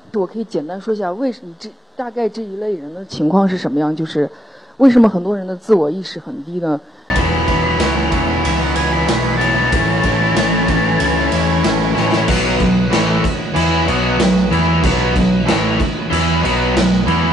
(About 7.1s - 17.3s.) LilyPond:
<<
  \new Staff \with { instrumentName = "Lead electric guitar" } { \time 4/4 \key b \mixolydian \tempo 4 = 94 b''4 r4 e''16 fis''16 gis''16 b''8. a''8~ | a''2~ a''8 r4. | r1 | r1 | }
  \new Staff \with { instrumentName = "Tonewheel organ" } { \time 4/4 \key b \mixolydian << { \tuplet 3/2 { <eis' g' c'' g''>8 <e' fis' b' fis''>4~ } <e' fis' b' fis''>2. | <e' a' cis'' fis''>1 | <fis' b' dis'' fis''>1 | <fis' b' dis''>1 | } \\ { r1 | r1 | <b c' d' e' eis' g' a' b' c'' d'' e'' eis''>8 r2. r8 | r1 | } >> }
  \new Staff \with { instrumentName = "Overdriven electric guitar" } { \time 4/4 \key b \mixolydian <e fis b e'>8 <e fis b e'>16 <fis b e'>16 <e fis b e'>8 <e fis b e'>16 <fis b e'>8 <fis b e'>16 <e fis b e'>16 <fis b e'>16 <e fis b e'>16 <fis b e'>8 <fis b e'>16 | <a, e a cis' e'>8 <e a cis' e'>16 <a cis' e'>16 <a, e a cis' e'>8 <e a cis' e'>16 <a cis' e'>8 <a cis' e'>16 <e a cis' e'>16 <a cis' e'>16 <a, e a cis' e'>16 <a cis' e'>8 <a cis' e'>16 | <b, fis b>8 <b, fis>8 <a, e a>8 r8 <e b e'>8 <b, fis b>8 <b, fis>8 <e b e'>8 | <b, fis b>8 <b, fis>8 <a, e a>8 r8 <e b e'>8 <b, fis b>8 <b, fis>8 <e b e'>8 | }
  \new Staff \with { instrumentName = "Overdriven electric guitar" } { \clef bass \time 4/4 \key b \mixolydian <e, b, e b e' fis'>2.~ <e, b, e b e' fis'>8 <e, b, e b e' fis'>8 | <a, e a cis' e'>2.~ <a, e a cis' e'>8 <a, e a cis' e'>8 | <b, fis b>8 <b, fis>8 <a, e a>8 r8 <e b e'>8 <b, fis b>8 <b, fis>8 <e b e'>8 | <b, fis b>8 <b, fis>8 <a, e a>8 r8 <e b e'>8 <b, fis b>8 <b, fis>8 <e b e'>8 | }
  \new Staff \with { instrumentName = "Picked electric bass" } { \clef bass \time 4/4 \key b \mixolydian e,,8 e,,8 cis,8 e,,8 cis,8 cis,8 b,,4 | a,,8 a,,8 a,,8 a,,8 cis,8 e,8 a,,8 a,,8 | b,,8 b,,8 a,,8 r8 e,8 b,,8 b,,8 e,8 | b,,8 b,,8 a,,8 r8 e,8 b,,8 b,,8 e,8 | }
  \new DrumStaff \with { instrumentName = "Drums" } \drummode { \time 4/4 <bd cymr>8 <bd cymr>8 <cymr sn>8 <bd cymr>8 cymr8 cymr8 <cymr sn>8 cymr8 | <bd cymr>8 <bd cymr>8 <cymr sn>8 <bd cymr>8 cymr8 cymr8 <cymr sn>16 sn16 sn16 sn16 | <cymc bd>8 <cymc bd>8 <cymc sn>8 <cymc bd>8 cymc8 cymc8 <cymc sn>16 sn16 cymc8 | <cymc bd>8 <cymc bd>8 <cymc sn>8 <cymc bd>8 cymc8 cymc8 <cymc sn>16 sn16 cymc8 | }
>>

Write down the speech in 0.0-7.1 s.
我可以简单说一下，为什么这大概这一类人的情况是什么样？就是为什么很多人的自我意识很低呢？